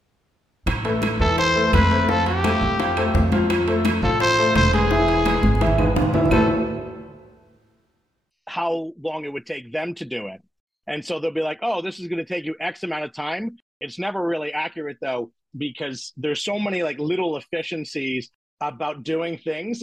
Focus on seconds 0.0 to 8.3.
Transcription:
0.66 upright bass A1, high bongo, high conga, high timbale, claves
0.84 grand piano A3 A4 B4, high conga, high timbale
1.02 high bongo, high conga, high timbale, claves
1.20 upright bass E2, grand piano E3 E4 E5, trumpet A4
1.38 trumpet C5, high bongo, high conga, high timbale
1.55 grand piano A3 A4 B4, high conga
1.73 upright bass F2, trumpet B4, high bongo, low bongo, high conga, high timbale, claves
1.91 grand piano A3 A4 C5, high conga, high timbale
2.08 grand piano F3 F4 F5, trumpet A4, high bongo, high conga
2.26 trumpet G4, high bongo, high conga, high timbale
2.44 grand piano A3 A4 C5, high bongo, high conga, high timbale, claves
2.61 upright bass F2, high bongo, high conga
2.79 grand piano F3 F4 F5, high bongo, high conga, high timbale
2.97 grand piano A3 A4 C5, high bongo, high conga, high timbale, claves
3.14 upright bass F2, high bongo, low bongo, high conga, low timbale
3.32 grand piano F3 F4 F5, high conga, high timbale
3.50 high bongo, high conga, high timbale, claves
3.67 grand piano A3 A4 C5, high conga, high timbale
3.85 high bongo, high conga, high timbale, claves
4.02 upright bass A1, grand piano F3 F4 F5, trumpet A4
4.20 trumpet C5, high bongo, high conga, high timbale
4.38 grand piano A3 A4 C5, high conga
4.55 upright bass E1, trumpet C5, high bongo, low bongo, high conga, high timbale, claves
4.73 grand piano G#3 G#4 B4, trumpet G#4, high conga, high timbale
4.90 grand piano E3 E4 E5, high bongo, high conga
5.08 high bongo, high conga, high timbale
5.25 grand piano G#3 G#4 B4, high bongo, high conga, high timbale, claves
5.43 upright bass G#1, high bongo, high conga
5.55 high conga
5.61 grand piano E3 E4 E5, high bongo, high timbale
5.67 low conga
5.78 grand piano G#3 G#4 B4, high bongo, low conga, high timbale, claves
5.96 upright bass A1, high bongo, low bongo, high timbale
6.02 low conga
6.14 grand piano E3 E4 E5, low conga, low timbale
6.26 low conga
6.31 upright bass A1, grand piano A3 E4 A4 B4 C5 E5, trumpet A4, low bongo, low conga, low timbale, claves

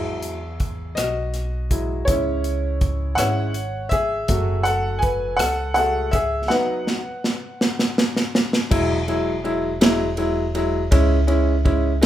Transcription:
Already playing: upright bass E2, upright piano F#3 G#3 E4 G#4 E5
0.23 closed hi-hat
0.60 kick, closed hi-hat
0.95 upright bass B1, upright piano F#4 D#5, cross-stick, closed hi-hat
1.34 cross-stick, closed hi-hat
1.71 upright piano F#3 G#3 E4, kick, closed hi-hat
2.05 upright bass C#2, upright piano G#3 C#4 E4 C#5, kick, closed hi-hat
2.44 closed hi-hat
2.81 kick, closed hi-hat
3.15 upright bass G#1, upright piano G#3 C#4 E4 C#5 F#5, cross-stick, closed hi-hat
3.54 closed hi-hat
3.89 upright piano G#4 E5, kick, closed hi-hat
4.28 upright bass F#1, upright piano F#3 A3 F#4, kick, closed hi-hat
4.63 upright piano A4 F#5, closed hi-hat
4.99 upright piano B4 G#5, closed hi-hat
5.03 kick
5.37 upright bass C#2, upright piano A4 F#5, cross-stick, closed hi-hat
5.74 upright piano A3 F#4 G#4 A4 F#5, closed hi-hat
6.11 upright piano G#4 E5, kick, closed hi-hat
6.48 upright piano F#3 B3 D#4 B4 F#5, snare
6.87 snare
7.24 snare
7.61 snare
7.79 snare
7.98 snare
8.16 snare
8.35 snare
8.53 snare
8.71 upright bass E1, upright piano F#3 G#3 E4, kick, crash
9.08 upright piano F#3 G#3 E4, ride
9.44 upright piano F#3 G#3 E4, ride
9.81 upright piano F#3 G#3 E4, snare, ride
10.17 upright piano F#3 G#3 E4, ride
10.55 upright piano F#3 G#3 E4, ride
10.91 upright bass C#2, upright piano G#3 C#4 E4, kick, ride
11.27 upright piano G#3 C#4 E4, ride
11.65 upright piano G#3 C#4 E4, kick, ride
12.01 upright piano G#3 C#4 E4

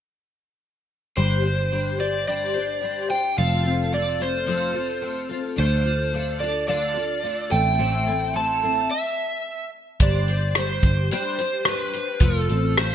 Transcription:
1.16 picked electric bass G1, twelve-string acoustic guitar G3 D4 G4 C5, electric slide guitar C5
1.43 twelve-string acoustic guitar D4 G4 C5
1.72 twelve-string acoustic guitar G3 D4 G4 C5
1.98 twelve-string acoustic guitar D4 G4 C5, electric slide guitar D5
2.28 twelve-string acoustic guitar G3 D4 G4 C5, electric slide guitar D5
2.54 twelve-string acoustic guitar D4 G4 C5
2.81 twelve-string acoustic guitar G3 D4 G4 C5
3.10 twelve-string acoustic guitar D4 G4 C5, electric slide guitar G5
3.37 picked electric bass F1, twelve-string acoustic guitar F3 A3 C4 F4 A4, electric slide guitar F5
3.63 twelve-string acoustic guitar C4 F4 A4
3.92 twelve-string acoustic guitar A3 C4 F4 A4, electric slide guitar D5
4.18 twelve-string acoustic guitar C4 F4 A4, electric slide guitar C5
4.46 twelve-string acoustic guitar F3 A3 C4 F4 A4
4.73 twelve-string acoustic guitar C4 F4 A4
5.01 twelve-string acoustic guitar A3 C4 F4 A4
5.29 twelve-string acoustic guitar C4 F4 A4
5.56 picked electric bass D2, twelve-string acoustic guitar D3 A3 D4 F4 A4, electric slide guitar C5
5.85 twelve-string acoustic guitar D4 F4 A4
6.13 twelve-string acoustic guitar A3 D4 F4 A4
6.40 twelve-string acoustic guitar D4 F4 A4, electric slide guitar D5
6.68 twelve-string acoustic guitar D3 A3 D4 F4 A4, electric slide guitar D5
6.94 twelve-string acoustic guitar D4 F4 A4
7.23 twelve-string acoustic guitar A3 D4 F4 A4
7.50 picked electric bass A1, twelve-string acoustic guitar A3 C4 E4 A4, electric slide guitar G5
7.78 twelve-string acoustic guitar A2 E3 A3 C4 E4 A4
8.05 twelve-string acoustic guitar A3 C4 E4 A4
8.33 twelve-string acoustic guitar A3 C4 E4 A4, electric slide guitar A5
8.62 twelve-string acoustic guitar A3 C4 E4 A4
8.91 electric slide guitar E5
10.00 picked electric bass G1, twelve-string acoustic guitar G3 D4 G4 C5, electric slide guitar D5, kick, closed hi-hat
10.28 twelve-string acoustic guitar G4 C5, closed hi-hat
10.32 twelve-string acoustic guitar D4
10.55 twelve-string acoustic guitar G3 D4 G4, electric slide guitar C5, cross-stick, closed hi-hat
10.59 twelve-string acoustic guitar C5
10.83 picked electric bass G1, twelve-string acoustic guitar D4 G4 C5, kick, closed hi-hat
11.11 twelve-string acoustic guitar G3 D4 G4 C5, electric slide guitar C5, closed hi-hat
11.38 twelve-string acoustic guitar D4 G4 C5, closed hi-hat
11.65 twelve-string acoustic guitar G3 D4 G4, electric slide guitar B4, cross-stick, closed hi-hat
11.69 twelve-string acoustic guitar C5
11.93 twelve-string acoustic guitar D4 G4 C5, closed hi-hat
12.20 picked electric bass F1, twelve-string acoustic guitar F3 A3 C4 F4 A4, electric slide guitar A4, kick, closed hi-hat
12.49 picked electric bass A1, twelve-string acoustic guitar C4 F4 A4, closed hi-hat
12.77 twelve-string acoustic guitar A3 C4 F4 A4, electric slide guitar C5, cross-stick, closed hi-hat

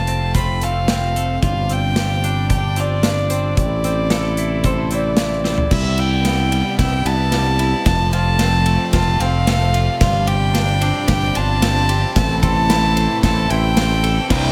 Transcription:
Already playing: fingered electric bass F1, clean electric guitar F2 A3 F4, string section C3 F3 A3, guzheng C4 E4, violin A5
0.07 clean electric guitar C4, closed hi-hat
0.35 guzheng C4, clean electric guitar F4, violin B5, kick, closed hi-hat
0.61 clean electric guitar A3, guzheng C4, violin F5, closed hi-hat
0.88 clean electric guitar C4, snare, closed hi-hat
1.16 clean electric guitar A3, closed hi-hat
1.42 fingered electric bass G1, clean electric guitar G2, string section G3 D4, guzheng F4, violin F5, kick, closed hi-hat
1.69 clean electric guitar C4, violin G5, closed hi-hat
1.96 clean electric guitar G4, snare, closed hi-hat
2.24 guzheng D4, clean electric guitar D4, closed hi-hat
2.49 clean electric guitar G4, kick, closed hi-hat
2.53 violin G5
2.76 clean electric guitar C4, guzheng F4, violin D5, closed hi-hat
3.03 clean electric guitar D4, snare, closed hi-hat
3.30 guzheng C4, clean electric guitar C4, closed hi-hat
3.57 fingered electric bass A1, clean electric guitar A2, string section C3 E3 A3 E4, violin D5, kick, closed hi-hat
3.84 guzheng C4, clean electric guitar C4, closed hi-hat
4.10 guzheng E4, clean electric guitar A4, snare, closed hi-hat
4.37 clean electric guitar E4, closed hi-hat
4.64 guzheng C4, clean electric guitar A4, violin C5, kick, closed hi-hat
4.91 guzheng C4, clean electric guitar C4, violin D5, closed hi-hat
5.17 clean electric guitar E4, snare, closed hi-hat
5.44 clean electric guitar C4, snare
5.58 floor tom
5.70 fingered electric bass C2, clean electric guitar C2, string section C3 G3 B3, guzheng E4, violin E5, kick, snare, crash
5.98 clean electric guitar E4, violin G5, ride
6.25 clean electric guitar B3, snare, ride
6.52 clean electric guitar G3, ride
6.79 fingered electric bass C2, clean electric guitar E4, violin G5, kick, snare, ride
7.05 fingered electric bass C2, clean electric guitar B3, guzheng E4, violin A5, ride
7.32 clean electric guitar G3, snare, ride
7.59 clean electric guitar E4, ride
7.85 fingered electric bass F1, clean electric guitar F2, string section F3 A3, violin A5, kick, snare, ride
8.13 guzheng C4, clean electric guitar F4, violin A5, ride
8.39 clean electric guitar C4, snare, ride
8.66 clean electric guitar A3, ride
8.93 fingered electric bass F1, guzheng C4, clean electric guitar F4, violin A5, kick, snare, ride
9.20 fingered electric bass F1, clean electric guitar C4, guzheng C4, violin F5, ride
9.47 clean electric guitar A3, snare, ride
9.74 clean electric guitar F4, ride
9.99 fingered electric bass G1, clean electric guitar G2, string section G3 D4, guzheng F4, violin F5, kick, snare, ride
10.27 clean electric guitar G4, violin G5, ride
10.54 clean electric guitar D4, snare, ride
10.81 clean electric guitar C4, guzheng D4, ride
11.07 fingered electric bass G1, clean electric guitar G4, violin G5, kick, snare, ride
11.35 fingered electric bass G1, clean electric guitar D4, guzheng F4, violin A5, ride
11.62 clean electric guitar C4, snare, ride
11.89 guzheng C4, clean electric guitar G4, ride
12.16 fingered electric bass A1, clean electric guitar A2, string section E3 A3 E4, violin A5, kick, snare, ride
12.42 guzheng C4, clean electric guitar A4, violin A5, kick, ride
12.69 clean electric guitar E4, guzheng E4, snare, ride
12.96 clean electric guitar C4, ride
13.23 fingered electric bass A1, guzheng C4, clean electric guitar A4, violin A5, kick, snare, ride
13.50 fingered electric bass A1, guzheng C4, clean electric guitar E4, violin G5, ride
13.77 clean electric guitar C4, snare, ride
14.03 clean electric guitar A4, ride
14.30 distorted electric guitar C2 G2 C3, fingered electric bass C2, clean electric guitar C2, string section G3 B3, guzheng E4, violin G5, kick, snare, crash

